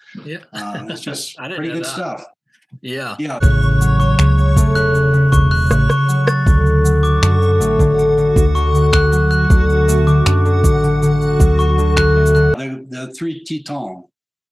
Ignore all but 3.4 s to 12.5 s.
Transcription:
3.40 4.14 A1 medium
3.40 4.17 C#3 medium
3.40 4.56 A3 loud
3.40 4.94 C#4 medium
3.40 6.48 C#5 medium
3.40 6.48 C#6 medium
3.40 kick loud
3.40 shaker soft
3.62 shaker soft
3.80 4.24 F#3 medium
3.80 shaker medium
4.00 4.18 C#6 medium
4.00 shaker soft
4.19 4.57 C#2 medium
4.19 4.74 C#3 medium
4.19 finger snap medium
4.19 shaker soft
4.38 shaker soft
4.57 5.28 E1 medium
4.57 7.60 A3 loud
4.57 kick medium
4.57 shaker medium
4.75 5.12 C#3 loud
4.75 4.94 F#6 loud
4.75 shaker soft
4.94 6.52 C#4 medium
4.94 shaker soft
5.13 5.31 C#3 medium
5.13 shaker soft
5.32 5.70 E1 medium
5.32 5.50 C#3 medium
5.32 5.50 C#6 medium
5.32 kick medium
5.32 shaker medium
5.51 5.69 C#3 medium
5.51 5.69 F#6 loud
5.51 shaker soft
5.55 shaker soft
5.57 shaker soft
5.59 shaker soft
5.62 shaker soft
5.64 shaker soft
5.66 shaker soft
5.69 5.86 A1 medium
5.69 6.51 C#3 medium
5.69 cross-stick medium
5.69 shaker soft
5.71 shaker soft
5.89 6.07 C#6 medium
5.89 cross-stick medium
5.89 shaker soft
6.08 6.51 F#3 medium
6.08 shaker medium
6.27 6.45 A6 medium
6.27 cross-stick medium
6.27 shaker soft
6.46 7.17 D2 medium
6.46 7.21 D3 medium
6.46 12.54 F#4 medium
6.46 12.54 F#5 medium
6.46 kick loud
6.46 shaker soft
6.66 shaker soft
6.84 7.27 F#3 medium
6.84 shaker medium
7.03 7.21 D6 medium
7.03 shaker soft
7.22 7.60 F#2 medium
7.22 7.78 D3 medium
7.22 finger snap medium
7.22 shaker soft
7.42 shaker soft
7.60 8.31 A1 medium
7.60 9.88 A3 medium
7.60 shaker medium
7.79 8.16 D3 medium
7.79 kick medium
7.79 shaker soft
7.98 10.26 D4 medium
7.98 shaker soft
8.17 8.35 D3 medium
8.17 shaker soft
8.36 9.45 D2 medium
8.36 8.54 D3 medium
8.36 kick loud
8.36 shaker medium
8.55 8.73 D3 medium
8.55 8.73 C#6 medium
8.55 shaker soft
8.74 9.49 D3 medium
8.74 shaker soft
8.93 9.11 F#6 medium
8.93 finger snap medium
8.93 kick medium
8.93 shaker soft
9.12 9.55 F#3 medium
9.12 shaker medium
9.31 9.49 F#6 medium
9.31 shaker soft
9.50 10.21 D2 medium
9.50 10.06 D3 medium
9.50 kick loud
9.50 shaker soft
9.70 shaker soft
9.88 12.16 A3 medium
9.88 shaker medium
10.07 10.44 D3 medium
10.07 10.25 D6 medium
10.07 shaker soft
10.26 10.64 F#2 medium
10.26 12.54 D4 medium
10.26 finger snap medium
10.26 shaker soft
10.45 10.63 D3 medium
10.45 shaker soft
10.64 11.35 A1 loud
10.64 10.82 D3 medium
10.64 kick loud
10.64 shaker medium
10.83 11.01 D3 medium
10.83 shaker soft
11.02 11.77 D3 medium
11.02 shaker soft
11.22 shaker soft
11.40 12.49 D2 medium
11.40 11.83 F#3 medium
11.40 kick loud
11.40 shaker medium
11.59 11.77 C#6 medium
11.59 shaker soft
11.78 12.34 D3 medium
11.78 shaker soft
11.97 12.15 F#6 medium
11.97 finger snap medium
11.97 kick medium
11.97 shaker soft
12.16 12.54 A3 loud
12.26 shaker medium
12.35 12.54 D3 medium
12.35 12.53 F#6 medium
12.35 shaker soft

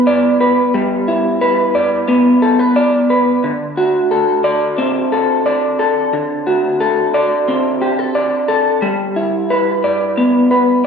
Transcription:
0.00 0.73 G3 medium
0.00 2.07 B3 medium
0.00 1.07 E4 medium
0.00 0.39 B4 medium
0.07 1.74 D5 medium
0.41 1.40 B4 medium
0.74 3.44 G3 medium
1.08 3.51 E4 medium
1.41 2.42 B4 medium
1.75 2.76 D5 medium
2.08 3.50 B3 medium
2.42 2.59 A4 medium
2.59 3.09 B4 soft
2.76 4.44 D5 medium
3.10 3.51 B4 medium
3.44 6.13 D3 medium
3.77 6.46 F#4 medium
4.11 5.11 A4 medium
4.44 5.45 D5 medium
4.78 7.47 C4 medium
5.12 5.78 A4 medium
5.46 7.14 D5 medium
5.79 6.79 A4 medium
6.13 9.19 D3 medium
6.47 8.90 F#4 medium
6.80 7.81 A4 medium
7.14 8.15 D5 medium
7.48 8.90 C4 medium
7.82 7.99 G4 medium
7.99 8.47 A4 soft
8.15 9.19 D5 medium
8.48 8.89 A4 medium
8.82 10.87 G3 medium
9.16 10.87 E4 medium
9.50 10.50 B4 medium
9.84 10.84 D5 medium
10.17 10.87 B3 medium
10.51 10.87 B4 medium

